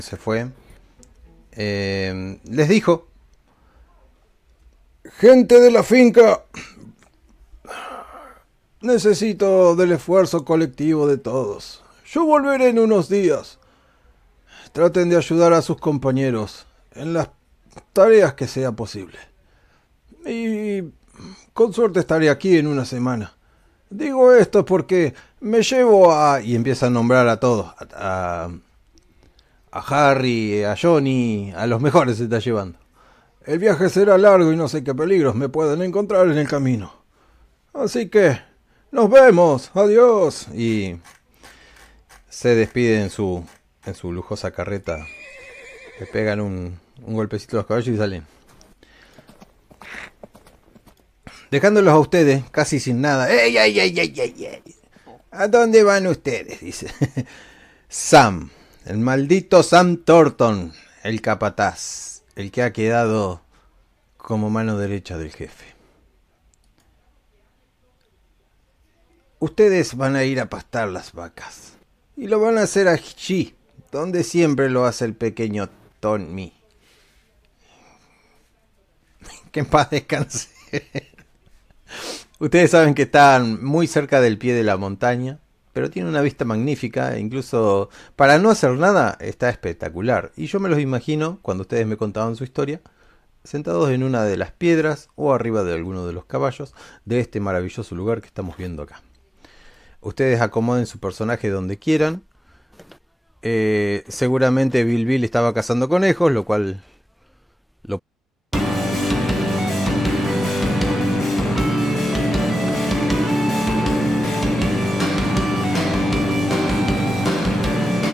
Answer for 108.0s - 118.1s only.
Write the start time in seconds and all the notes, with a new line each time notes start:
108.53 G1 G2 D3 G3 B3 D4 D5, kick, open hi-hat
108.73 open hi-hat
108.92 G1 G2 D3 G3 B3 D4, open hi-hat
109.10 G2 D3 G3 B3 D4, kick, open hi-hat
109.29 D2 G2 D3 G3 B3 D4 D5, kick, open hi-hat
109.48 G1, open hi-hat
109.58 F#5
109.67 G1 G2 D3 G3 B3 D4 E5, open hi-hat
109.86 G2 D3 G3 B3 D4 D5, kick, open hi-hat
110.05 G1 G2 D3 G3 B3 D4 D5, kick, open hi-hat
110.24 G1 B4, open hi-hat
110.43 G1 G2 D3 G3 B3 D4 B4, open hi-hat
110.62 G2 D3 G3 B3 D4, kick, open hi-hat
110.81 G1 G2 D3 G3 B3 D4, kick, open hi-hat
111.01 G1, open hi-hat
111.20 D2 G2 D3 G3 B3 D4, open hi-hat
111.38 G1 G2 D3 G3 B3 D4, kick, open hi-hat
111.57 D2 D3 F#3 A3 D4 A4, kick, open hi-hat
111.78 open hi-hat
111.96 D2 D3 F#3 A3 D4, open hi-hat
112.13 D3 F#3 A3 D4 E5, kick, open hi-hat
112.33 A2 D3 F#3 A3 D4 D5, kick, open hi-hat
112.50 D2 E5, open hi-hat
112.69 D3 F#3 E5, open hi-hat
112.73 D2 A3 D4
112.89 D3 F#3 A3 D5, kick, open hi-hat
112.93 D4
113.09 D2 D3 F#3 A3 D4 B4, kick, open hi-hat
113.27 D2 A4, open hi-hat
113.48 D2 D3 F#3 A3 D4, open hi-hat
113.67 D3 F#3 A3 D4, kick, open hi-hat
113.85 D2 D3 F#3 A3 D4, kick, open hi-hat
114.05 D2, open hi-hat
114.23 A1 D3 F#3 A3 D4, open hi-hat
114.43 D2 D3 F#3 A3 D4, kick, open hi-hat
114.59 G1 G2 D3 G3 D5, kick, open hi-hat
114.63 B3 D4
114.81 open hi-hat
115.00 G1 G2 D3 G3 B3 D4, snare, open hi-hat
115.18 G2 D3 G3 B3 D4, kick, open hi-hat
115.35 D2 G2 D3 G3 B3 D4 D5, kick, open hi-hat
115.56 G1, open hi-hat
115.64 F#5
115.73 G1 G2 D3 G3 B3 D4 E5, snare, open hi-hat
115.93 G2 D3 G3 B3 D4 D5, kick, open hi-hat
116.12 G1 G2 D3 G3 B3 D4 D5, kick, open hi-hat
116.30 G1 D5, open hi-hat
116.48 G2 D3 G3 B3 D4 G5, snare, open hi-hat
116.52 G1
116.68 G2 D3 G3 B3 D4, kick, open hi-hat
116.88 G1 G2 D3 G3 B3 D4, kick, open hi-hat
117.07 G1, open hi-hat
117.25 D2 G2 D3 G3 B3 D4, snare, open hi-hat
117.44 G1 G2 D3 G3 B3 D4, kick, open hi-hat
117.63 D2 D3 F#3 A3 D4 D5, kick, open hi-hat
117.84 open hi-hat
118.02 D2 D3 F#3 A3 D4, snare, open hi-hat